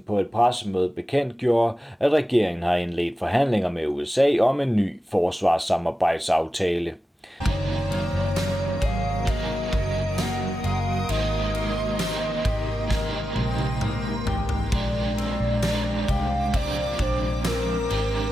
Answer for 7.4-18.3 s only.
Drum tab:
RD |x-x-x-x-x-x-x-x-|x-x-x-x---------|x-x-x-x-x-x-x-x-|
TB |----x-------x---|----x-----------|----x-------x---|
SD |----o-------o---|----o---o-------|----o-------o---|
T1 |----------------|----------oo----|----------------|
T2 |----------------|------------o---|----------------|
FT |----------------|--------------oo|----------------|
BD |o-----o-o-o-----|------o-o-------|o-----o-o-o-----|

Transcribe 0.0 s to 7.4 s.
på et pressemøde bekendtgjorde, at regeringen har indledt forhandlinger med USA om en ny forsvarssamarbejdsaftale.